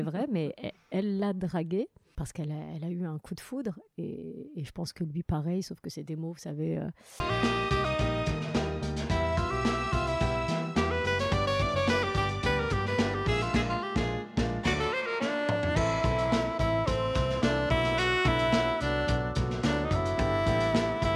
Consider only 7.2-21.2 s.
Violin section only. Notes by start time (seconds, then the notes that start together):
Already playing: D#5 D#6
9.09 E5 E6
11.32 D5 D6
13.26 E5 E6
14.64 D5 D6